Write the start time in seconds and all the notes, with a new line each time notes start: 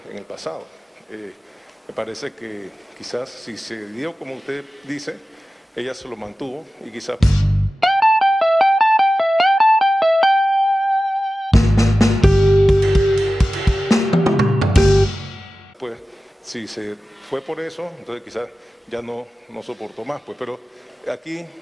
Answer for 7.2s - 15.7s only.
7.23 G1, kick, snare, closed hi-hat, crash
7.83 G5
8.02 A5
8.21 G5
8.41 E5
8.61 G5
8.81 A5
8.99 G5
9.20 E5
9.40 G5
9.60 A5
9.81 G5
10.02 E5
10.23 G5
11.53 G#1, kick, snare
11.77 snare
12.01 snare
12.24 G1 G4, kick, crash
12.69 kick, crash
12.82 crash
12.95 kick, crash
13.17 crash
13.40 kick, crash
13.53 crash
13.67 kick, crash
13.91 snare
14.13 high tom
14.26 mid tom
14.39 mid tom
14.61 floor tom
14.75 G1 G4, kick, snare, crash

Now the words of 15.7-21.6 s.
pues si se fue por eso, entonces quizás ya no, no soportó más. Pues, pero aquí